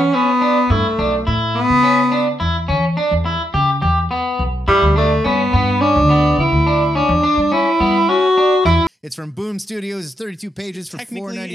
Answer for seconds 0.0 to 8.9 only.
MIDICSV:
0, 0, Header, 1, 4, 480
1, 0, Start_track
1, 0, Tempo, 568182
1, 595, Time_signature, 7, 2, 24, 8
1, 7493, End_track
2, 0, Start_track
2, 0, Title_t, "Clean electric guitar"
2, 0, Program_c, 0, 27
2, 112, Note_on_c, 0, 61, 65
2, 247, Note_off_c, 0, 61, 0
2, 350, Note_on_c, 0, 62, 68
2, 485, Note_off_c, 0, 62, 0
2, 594, Note_on_c, 0, 64, 74
2, 728, Note_off_c, 0, 64, 0
2, 835, Note_on_c, 0, 62, 66
2, 969, Note_off_c, 0, 62, 0
2, 1071, Note_on_c, 0, 64, 68
2, 1339, Note_off_c, 0, 64, 0
2, 1550, Note_on_c, 0, 61, 74
2, 1684, Note_off_c, 0, 61, 0
2, 1788, Note_on_c, 0, 62, 74
2, 1923, Note_off_c, 0, 62, 0
2, 2027, Note_on_c, 0, 64, 75
2, 2162, Note_off_c, 0, 64, 0
2, 2267, Note_on_c, 0, 61, 67
2, 2402, Note_off_c, 0, 61, 0
2, 2509, Note_on_c, 0, 62, 79
2, 2643, Note_off_c, 0, 62, 0
2, 2750, Note_on_c, 0, 64, 64
2, 2884, Note_off_c, 0, 64, 0
2, 2990, Note_on_c, 0, 67, 76
2, 3124, Note_off_c, 0, 67, 0
2, 3228, Note_on_c, 0, 67, 62
2, 3363, Note_off_c, 0, 67, 0
2, 3470, Note_on_c, 0, 59, 69
2, 3738, Note_off_c, 0, 59, 0
2, 3951, Note_on_c, 0, 64, 91
2, 4085, Note_off_c, 0, 64, 0
2, 4189, Note_on_c, 0, 62, 67
2, 4324, Note_off_c, 0, 62, 0
2, 4430, Note_on_c, 0, 61, 66
2, 4564, Note_off_c, 0, 61, 0
2, 4672, Note_on_c, 0, 59, 70
2, 4806, Note_off_c, 0, 59, 0
2, 4908, Note_on_c, 0, 61, 76
2, 5043, Note_off_c, 0, 61, 0
2, 5154, Note_on_c, 0, 59, 69
2, 5422, Note_off_c, 0, 59, 0
2, 5631, Note_on_c, 0, 62, 66
2, 5766, Note_off_c, 0, 62, 0
2, 5874, Note_on_c, 0, 61, 79
2, 6008, Note_off_c, 0, 61, 0
2, 6111, Note_on_c, 0, 62, 70
2, 6246, Note_off_c, 0, 62, 0
2, 6350, Note_on_c, 0, 61, 68
2, 6486, Note_off_c, 0, 61, 0
2, 6592, Note_on_c, 0, 59, 71
2, 6727, Note_off_c, 0, 59, 0
2, 6834, Note_on_c, 0, 61, 67
2, 6969, Note_off_c, 0, 61, 0
2, 7075, Note_on_c, 0, 62, 69
2, 7210, Note_off_c, 0, 62, 0
2, 7311, Note_on_c, 0, 64, 84
2, 7448, Note_off_c, 0, 64, 0
2, 7493, End_track
3, 0, Start_track
3, 0, Title_t, "Tenor saxophone"
3, 0, Program_c, 1, 66
3, 0, Note_on_c, 1, 61, 95
3, 124, Note_on_c, 1, 59, 87
3, 137, Note_off_c, 1, 61, 0
3, 603, Note_on_c, 1, 57, 75
3, 615, Note_off_c, 1, 59, 0
3, 1078, Note_off_c, 1, 57, 0
3, 1313, Note_on_c, 1, 59, 101
3, 1998, Note_off_c, 1, 59, 0
3, 3955, Note_on_c, 1, 55, 89
3, 4176, Note_off_c, 1, 55, 0
3, 4202, Note_on_c, 1, 57, 80
3, 4442, Note_on_c, 1, 59, 85
3, 4455, Note_off_c, 1, 57, 0
3, 4913, Note_on_c, 1, 62, 93
3, 4926, Note_off_c, 1, 59, 0
3, 5393, Note_off_c, 1, 62, 0
3, 5405, Note_on_c, 1, 64, 78
3, 5877, Note_on_c, 1, 62, 89
3, 5889, Note_off_c, 1, 64, 0
3, 6366, Note_on_c, 1, 64, 96
3, 6378, Note_off_c, 1, 62, 0
3, 6837, Note_on_c, 1, 66, 97
3, 6850, Note_off_c, 1, 64, 0
3, 7307, Note_off_c, 1, 66, 0
3, 7312, Note_on_c, 1, 64, 114
3, 7493, Note_off_c, 1, 64, 0
3, 7493, End_track
4, 0, Start_track
4, 0, Title_t, "Upright bass"
4, 0, Program_c, 2, 32
4, 588, Note_on_c, 2, 43, 88
4, 691, Note_off_c, 2, 43, 0
4, 830, Note_on_c, 2, 35, 77
4, 1033, Note_off_c, 2, 35, 0
4, 1075, Note_on_c, 2, 45, 77
4, 1376, Note_off_c, 2, 45, 0
4, 1432, Note_on_c, 2, 49, 70
4, 1935, Note_off_c, 2, 49, 0
4, 2033, Note_on_c, 2, 40, 78
4, 2271, Note_on_c, 2, 52, 72
4, 2284, Note_off_c, 2, 40, 0
4, 2472, Note_off_c, 2, 52, 0
4, 2629, Note_on_c, 2, 40, 78
4, 2831, Note_off_c, 2, 40, 0
4, 2990, Note_on_c, 2, 49, 82
4, 3191, Note_off_c, 2, 49, 0
4, 3229, Note_on_c, 2, 40, 86
4, 3431, Note_off_c, 2, 40, 0
4, 3710, Note_on_c, 2, 35, 76
4, 3911, Note_off_c, 2, 35, 0
4, 3948, Note_on_c, 2, 43, 85
4, 4049, Note_off_c, 2, 43, 0
4, 4070, Note_on_c, 2, 38, 78
4, 4372, Note_off_c, 2, 38, 0
4, 4432, Note_on_c, 2, 43, 80
4, 4633, Note_off_c, 2, 43, 0
4, 4674, Note_on_c, 2, 43, 88
4, 5034, Note_on_c, 2, 38, 87
4, 5046, Note_off_c, 2, 43, 0
4, 5335, Note_off_c, 2, 38, 0
4, 5389, Note_on_c, 2, 49, 76
4, 5491, Note_off_c, 2, 49, 0
4, 5504, Note_on_c, 2, 38, 73
4, 5911, Note_off_c, 2, 38, 0
4, 5988, Note_on_c, 2, 40, 94
4, 6091, Note_off_c, 2, 40, 0
4, 6228, Note_on_c, 2, 55, 76
4, 6432, Note_off_c, 2, 55, 0
4, 6590, Note_on_c, 2, 55, 76
4, 6794, Note_off_c, 2, 55, 0
4, 7310, Note_on_c, 2, 40, 89
4, 7414, Note_off_c, 2, 40, 0
4, 7493, End_track
0, 0, End_of_file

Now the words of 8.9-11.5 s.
It's from Boom Studios. It's 32 pages for Technically $4.99.